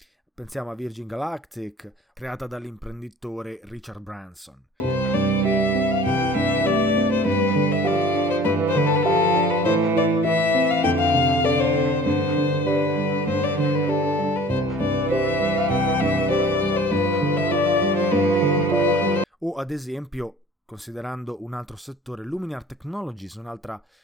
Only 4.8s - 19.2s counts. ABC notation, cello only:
X:1
M:4/4
L:1/8
Q:1/4=100
K:C
V:1 name="Cello" clef=bass
G,4 E,2 A,2 | G,2 F,2 E, D, F,2 | E,2 E,2 D,2 D,2 | D,2 D,4- D, z |
E,8 | F,8 |]